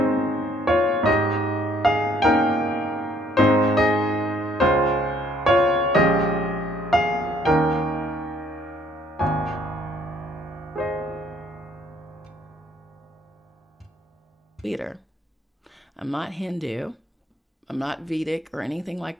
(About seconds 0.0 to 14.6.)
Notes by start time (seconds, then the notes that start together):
Already playing: G#2 G#3 C4 D#4 G#4 C5 C#5
0.67 F4 C#5
1.03 G#2 D#5
1.07 G4
1.85 G#4 F5
2.22 A#3 C#4 D#4 A#4 G5
3.37 G#2 G#3 C4 D#4 C5
3.77 G#4 D#5
4.60 C#2 G#3 C#4 F4 C5
5.46 F4 C#5
5.95 A#1 G#3 C#4 F4 G4 D#5
6.93 G#4 F5
7.45 D#2 A#3 C#4 D#4 A#4 G5
9.19 G#1 D#2 G#5
10.76 G#4 C5
10.80 D#5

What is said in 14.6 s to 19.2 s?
either. I'm not Hindu. I'm not Vedic or anything like